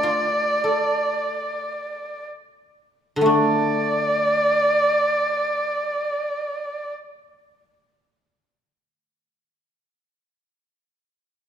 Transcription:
Already playing: D3 A3 D4 D5
0.03 F4
0.64 A4
3.16 D3
3.21 A3
3.26 D4 D5

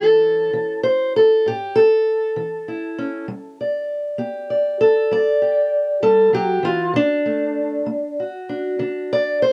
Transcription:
Already playing: A2 E3 C#4 E4 A4
0.53 E3
0.83 C5
1.16 A4
1.46 A2 G4
1.76 A4
2.36 E3
2.68 E4
2.98 C#4
3.28 G3
3.61 D5
4.18 B3 G4
4.50 D5
4.81 A4
5.11 G3 D5
5.42 G4
6.02 G3 A4
6.33 F#3 G4
6.63 E3 F4
6.93 D3 D4
7.26 A3
7.86 A3
8.20 F#4
8.49 D4
8.79 D3 D4
9.13 D5
9.42 C5

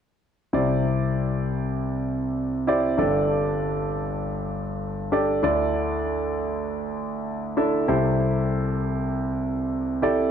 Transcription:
0.53 C2 C3 E4 G4 C5 D5
2.67 E4 G4 C5 D5
2.98 G1 G2 D4 G4 A4 D5
5.12 D4 G4 A4 D5
5.43 D2 D3 D4 E4 A4 D5
7.57 D4 E4 A4 E5
7.88 C2 C3 E4 G4 A4 C5
10.02 E4 G4 A4 D5

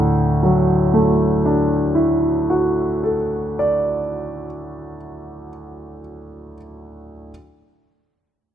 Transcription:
Already playing: D2 A2 D3
0.43 F#3
0.93 A3
1.46 D4
1.95 E4
2.50 F#4
3.03 A4
3.59 D5

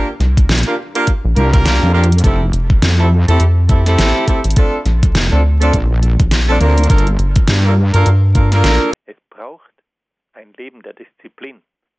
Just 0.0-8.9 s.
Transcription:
Already playing: downlifter
0.20 C2, snare, closed hi-hat
0.37 kick, closed hi-hat
0.49 A#1, snare, closed hi-hat
0.52 closed hi-hat
0.55 closed hi-hat
0.57 closed hi-hat
0.63 A#3 D4 F4 G4 A#4, closed hi-hat
0.95 A#3 D4 F4 G4 A#4, closed hi-hat
1.07 kick, closed hi-hat
1.25 A#1
1.36 C2 A#3 D4 F4 G4 A#4, closed hi-hat
1.53 A#3 D4 F4 G4 A#4, kick, closed hi-hat
1.65 C2, snare, closed hi-hat
1.83 F2, snare
1.94 A#3 D4 F4 G4 A#4
2.04 closed hi-hat
2.12 closed hi-hat
2.18 closed hi-hat
2.23 F1 A3 C4 E4 G4 A4, kick, closed hi-hat
2.53 F1, closed hi-hat
2.70 kick
2.82 F2, snare, closed hi-hat
2.99 A3 C4 E4 G4 A4
3.28 F2 A3 C4 E4 G4 A4, closed hi-hat
3.40 F2, closed hi-hat
3.69 A3 C4 E4 G4 A4, kick, closed hi-hat
3.86 A3 C4 E4 G4 A4, snare, closed hi-hat
3.98 A1, snare, closed hi-hat
4.27 A3 C4 E4 G4 A4, kick, closed hi-hat
4.44 A1, closed hi-hat
4.50 closed hi-hat
4.56 A3 C4 D4 F4 A4, kick, closed hi-hat
4.86 A#1, snare, closed hi-hat
5.03 kick, closed hi-hat
5.15 F1, snare, closed hi-hat
5.31 D2 A3 C4 D4 F4 A4
5.61 A3 C4 D4 F4 A4, closed hi-hat
5.73 A#1, kick, closed hi-hat
6.03 closed hi-hat
6.19 A#1, kick, closed hi-hat
6.31 snare, closed hi-hat
6.48 A3 C4 D4 F4 A4
6.55 snare
6.60 D2 A#3 C4 D4 F4 A#4, closed hi-hat
6.78 closed hi-hat
6.84 closed hi-hat
6.89 G1 A#3 D4 F4 A4 A#4, kick, closed hi-hat
6.98 closed hi-hat
7.07 closed hi-hat
7.19 G1, closed hi-hat
7.36 kick, closed hi-hat
7.47 G2, snare, closed hi-hat
7.65 A#3 D4 F4 A4 A#4
7.94 G2 A#3 D4 F4 A4 A#4, closed hi-hat
8.06 G2, closed hi-hat
8.35 A#3 D4 F4 A4 A#4, kick, closed hi-hat
8.52 A#3 D4 F4 A4 A#4, snare, closed hi-hat
8.64 A#1, snare, closed hi-hat

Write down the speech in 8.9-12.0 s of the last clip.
Es braucht ein Leben der Disziplin.